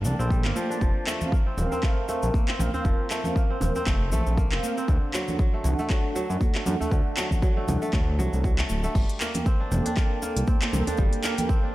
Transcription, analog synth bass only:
0.05 0.14 C2 medium
0.19 0.46 A#1 loud
0.45 0.52 G1 medium
0.81 0.91 F1 loud
1.57 1.67 D#1 loud
2.23 2.30 A#1 medium
2.59 2.69 A#1 loud
2.85 2.94 F1 medium
3.61 3.71 D#1 loud
3.87 4.14 F1 loud
4.12 4.22 A#1 medium
4.26 4.53 A#1 loud
4.52 4.59 F1 medium
4.88 4.98 D2 loud
5.64 5.74 C2 loud
6.30 6.37 F#2 medium
6.66 6.75 F#2 loud
6.91 7.01 D2 loud
7.68 7.77 C2 loud
7.93 8.20 D2 loud
8.18 8.28 C2 loud
8.33 8.63 C2 medium
8.70 8.88 D1 medium
8.95 9.04 G1 loud
9.71 9.81 F1 loud
10.36 10.44 C2 medium
10.73 10.82 C2 loud
10.98 11.08 G1 loud

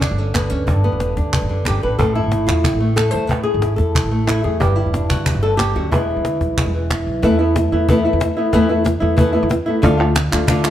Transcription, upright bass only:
0.11 0.48 G1 medium
0.52 0.69 D2 medium
0.68 0.90 G1 medium
0.92 1.15 E1 medium
1.17 1.39 D2 medium
1.42 1.49 G1 medium
1.50 1.65 F#1 medium
1.66 1.81 G1 medium
1.83 1.99 A1 medium
1.99 2.21 A1 medium
2.24 2.46 G#1 medium
2.48 2.70 E2 medium
2.73 3.10 A1 medium
3.13 3.30 E2 medium
3.30 3.52 A1 medium
3.54 3.77 G#1 medium
3.79 4.01 E2 medium
4.03 4.40 A1 medium
4.44 4.62 E2 medium
4.60 4.83 G1 medium
4.86 5.08 E1 medium
5.11 5.33 D2 medium
5.35 5.72 G1 medium
5.76 5.93 D2 medium
5.91 6.14 E1 medium
6.16 6.39 D2 medium
6.41 6.63 B1 medium
6.66 7.03 E1 medium
7.07 7.21 B1 medium
7.23 7.68 E2 medium
7.72 8.09 E2 medium
8.13 8.27 E2 medium
8.53 8.98 E2 medium
9.02 9.39 E2 medium
9.43 9.57 E2 medium
9.83 10.28 D2 medium
10.33 10.69 D2 medium

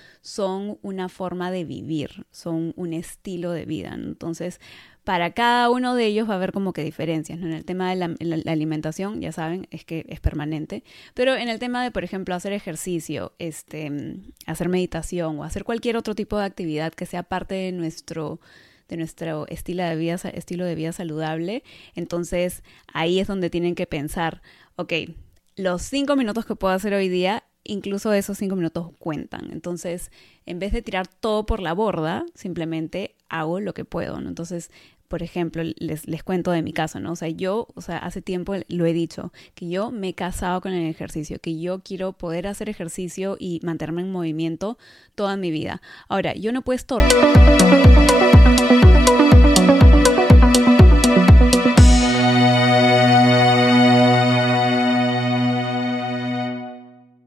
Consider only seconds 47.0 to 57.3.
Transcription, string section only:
47.00 51.74 B3 medium
47.00 51.74 B4 medium
47.00 51.74 D5 medium
47.00 51.73 E5 medium
51.77 56.43 B2 medium
51.77 56.43 B3 medium
51.77 56.43 D#5 medium
51.77 56.43 F#5 medium

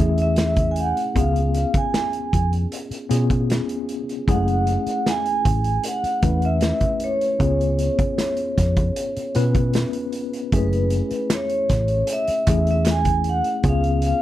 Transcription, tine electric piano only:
0.00 1.17 A3 medium
0.00 1.16 C#4 medium
0.00 1.17 E4 medium
0.00 1.16 G#4 medium
1.15 2.30 B3 medium
1.15 2.31 C#4 medium
1.15 2.31 F4 medium
1.15 2.31 G#4 medium
3.10 3.96 B3 medium
3.10 3.96 C#4 medium
3.10 3.97 F4 medium
3.10 3.97 G#4 medium
4.27 4.34 G#3 medium
4.27 5.43 C#4 medium
4.27 5.43 E4 medium
4.27 5.43 G#4 medium
4.34 5.46 A3 medium
6.22 7.09 A3 medium
6.22 7.09 C#4 medium
6.22 7.09 E4 medium
6.22 7.10 B4 medium
7.39 8.54 B3 medium
7.39 8.55 C#4 medium
7.39 8.55 F4 medium
7.39 8.55 G#4 medium
9.35 10.21 B3 medium
9.35 10.21 C#4 medium
9.35 10.21 F4 medium
9.35 10.22 B4 medium
10.53 11.67 A3 medium
10.53 11.67 C#4 medium
10.53 11.67 E4 medium
10.53 11.68 G#4 medium
12.48 13.33 A3 medium
12.48 13.34 C#4 medium
12.48 13.34 E4 medium
12.48 13.34 G#4 medium
13.63 14.21 B3 medium
13.63 14.21 C#4 medium
13.63 14.21 F4 medium
13.63 14.21 G#4 medium

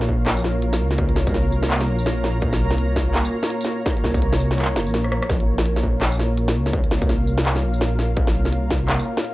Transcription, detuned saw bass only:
0.00 0.82 A#1 loud
0.81 1.18 C#2 medium
1.16 1.90 C2 medium
1.88 2.62 A#1 medium
2.60 3.23 C2 medium
4.04 4.77 C2 medium
4.75 4.87 F1 loud
4.86 5.21 A#1 loud
5.29 6.57 A#1 loud
6.55 6.93 C#2 medium
6.91 7.64 C2 medium
7.63 8.36 A#1 medium
8.35 8.98 C2 medium

